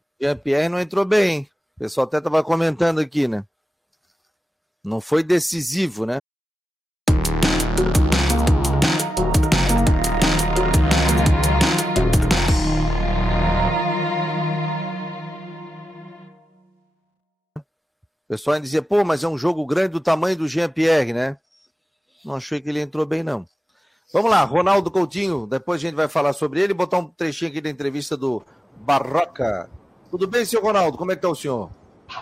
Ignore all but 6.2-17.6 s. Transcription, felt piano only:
7.08 7.13 D#3 loud
7.43 7.56 D#3 medium
7.78 7.86 F#3 medium
7.95 8.04 D#3 loud
8.30 8.43 A#3 medium
8.47 8.53 D#3 loud
8.82 8.96 D#3 medium
9.17 9.26 F#3 medium
9.34 9.43 D#3 loud
9.69 9.83 A#3 medium
9.87 9.92 D#3 loud
10.22 10.35 D#3 medium
10.57 10.65 F#3 medium
10.74 10.83 D#3 loud
11.09 11.22 A#3 medium
11.26 11.32 D#3 loud
11.61 11.75 D#3 medium
11.96 12.05 F#3 medium
12.13 12.22 D#3 loud
12.48 12.81 D#3 medium

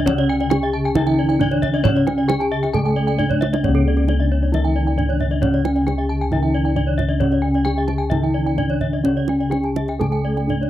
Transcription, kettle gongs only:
0.00 0.47 C#3 medium
0.06 1.36 C#4 medium
0.50 0.58 D4 soft
0.95 2.25 C#3 medium
1.40 1.48 D4 soft
1.83 3.14 C#4 medium
2.74 4.04 C#3 medium
3.18 3.26 D4 soft
3.64 4.94 C#4 soft
3.68 6.30 C#2 medium
4.09 4.16 D4 soft
4.98 5.06 D4 soft
5.41 6.72 C#4 medium
5.86 5.94 D4 soft
6.31 7.62 C#3 medium
6.76 6.84 D4 soft
7.21 8.53 C#4 medium
7.66 7.74 D4 soft
8.11 9.48 C#3 medium
8.58 8.66 D4 soft
9.04 10.45 C#4 medium
9.52 9.60 D4 soft
10.00 10.70 C#3 medium
10.49 10.57 D4 soft

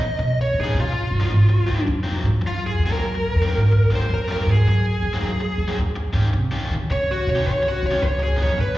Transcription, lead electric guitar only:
0.00 0.37 D#5 medium
0.41 0.57 C#5 medium
0.60 0.76 G#4 medium
0.80 1.86 F4 medium
2.47 2.63 F4 medium
2.67 2.82 G#4 medium
2.86 3.91 A#4 medium
3.95 4.12 C5 medium
4.14 4.30 A#4 medium
4.32 4.48 A#4 medium
4.51 4.68 G#4 medium
4.69 5.76 G#4 medium
6.92 7.09 C#5 loud
7.11 7.28 F#4 medium
7.29 7.46 C#5 medium
7.47 7.65 C#5 loud
7.68 7.85 F#4 medium
7.86 8.02 C#5 medium
8.03 8.21 C#5 loud
8.23 8.40 G#4 medium
8.42 8.59 C#5 medium
8.60 8.77 B4 medium

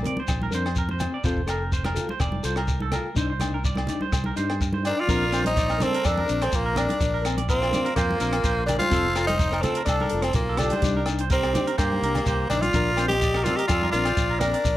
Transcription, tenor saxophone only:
4.86 5.02 D4 medium
5.00 5.46 F4 medium
5.47 5.84 D#4 loud
5.83 6.07 C4 medium
6.05 6.45 D4 medium
6.43 6.57 C4 medium
6.55 6.79 A#3 medium
6.78 7.25 D4 medium
7.49 7.94 C4 medium
7.96 8.64 A#3 medium
8.66 8.78 D4 loud
8.79 9.24 F4 loud
9.27 9.63 D#4 medium
9.62 9.84 C4 medium
9.85 10.24 D4 medium
10.23 10.34 C4 medium
10.35 10.60 A#3 medium
10.58 11.07 D4 medium
11.32 11.76 C4 medium
11.79 12.46 A#3 medium
12.49 12.64 D4 medium
12.62 13.08 F4 loud
13.08 13.45 G4 loud
13.44 13.58 F4 loud
13.56 13.67 G4 medium
13.67 13.91 F4 medium
13.91 14.41 F4 medium
14.40 14.77 D4 loud

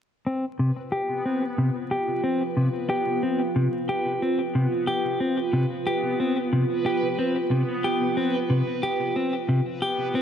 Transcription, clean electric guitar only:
0.26 0.44 C4 medium
0.59 0.70 C3 medium
0.92 1.24 G4 medium
1.26 1.43 C4 medium
1.58 1.69 C3 medium
1.91 2.23 G4 medium
2.24 2.42 C4 medium
2.57 2.68 C3 medium
2.90 3.21 G4 medium
3.23 3.41 C4 medium
3.56 3.67 C3 medium
3.89 4.21 G4 medium
4.22 4.40 C4 medium
4.55 4.66 C3 medium
4.87 5.19 G4 medium
5.20 5.39 C4 medium
5.53 5.64 C3 medium
5.87 6.18 G4 medium
6.20 6.38 C4 medium
6.53 6.64 C3 medium
6.86 7.17 G4 medium
7.19 7.37 C4 medium
7.51 7.62 C3 medium
7.84 8.16 G4 medium
8.17 8.35 C4 medium
8.50 8.61 C3 medium
8.83 9.15 G4 medium
9.16 9.34 C4 medium
9.49 9.60 C3 medium
9.82 10.14 G4 medium
10.15 10.21 C4 medium

